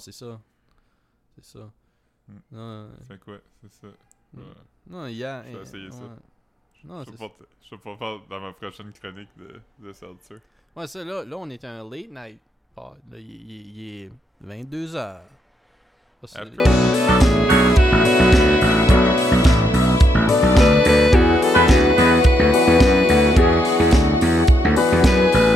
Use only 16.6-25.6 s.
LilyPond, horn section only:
\new Staff \with { instrumentName = "Horn section" } { \time 4/4 \key b \dorian \tempo 4 = 107 r8. <fis d' a'>16 r8 <a fis' cis''>8 r2 | r1 | r8. <gis fis' b'>16 r8 <gis fis' b'>8 r2 | r1 | }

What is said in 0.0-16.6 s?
c'est ça. C'est ça. Hmm. Non, Fait que ouais, c'est ça. Hmm. Ouais. non, il y a Je vais essayer ça. Non, je, pas, je vais pas faire dans ma prochaine chronique de, de seltzer. Ouais, ça, là, là, on est un late night pod. Là, il, est 22h. After